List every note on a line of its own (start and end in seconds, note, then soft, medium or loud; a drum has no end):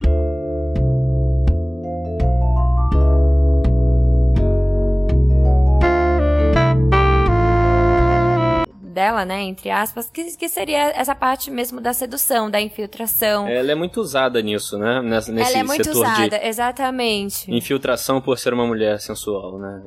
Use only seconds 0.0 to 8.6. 0.01 0.72 D2 medium
0.01 2.87 D4 medium
0.01 2.88 F4 medium
0.01 1.80 A4 medium
0.01 1.80 C5 medium
0.01 1.81 E5 medium
0.76 1.44 C2 medium
1.47 2.16 E2 medium
1.84 2.04 C5 soft
1.84 2.03 F5 medium
2.05 2.20 A4 medium
2.05 2.19 E5 medium
2.20 2.88 B1 medium
2.20 2.40 C5 soft
2.20 2.40 F5 medium
2.41 2.56 E5 medium
2.41 2.56 A5 medium
2.56 2.76 F5 medium
2.56 2.76 C6 medium
2.77 3.12 A5 soft
2.77 3.11 D6 medium
2.91 3.61 C#2 medium
2.91 4.33 C#4 medium
2.91 4.34 E4 medium
2.91 4.34 G#4 medium
2.91 4.35 B4 medium
2.91 3.01 D#5 medium
3.01 4.38 E5 medium
3.64 4.33 B1 medium
4.35 5.05 F#1 medium
4.35 5.78 A#3 medium
4.35 5.78 E4 medium
4.35 5.78 F#4 medium
4.35 5.79 G#4 medium
4.35 5.09 D#5 medium
5.09 5.78 C2 medium
5.30 5.45 A#4 soft
5.30 5.45 D#5 medium
5.45 5.65 C#5 medium
5.45 5.65 F#5 medium
5.66 6.01 D#5 medium
5.66 6.01 G#5 medium
5.81 6.50 D2 loud
5.81 6.31 A3 medium
5.81 6.31 D4 medium
5.81 6.31 F4 medium
5.81 6.21 F4 medium
5.81 6.31 C5 medium
5.81 6.31 E5 medium
6.19 6.54 D4 medium
6.38 7.50 F3 medium
6.38 7.49 A3 medium
6.38 7.50 D4 medium
6.38 7.50 E4 medium
6.38 7.50 A4 medium
6.53 7.22 C2 medium
6.53 6.72 E4 medium
6.92 7.30 G4 loud
7.26 7.95 A1 medium
7.26 8.39 F4 loud
7.61 8.59 A3 medium
7.61 8.60 D4 medium
7.61 8.60 F4 medium
7.61 8.60 C5 medium
7.61 8.60 E5 medium
7.98 8.52 B1 medium
8.37 8.64 E4 medium
8.56 muted upright bass stroke soft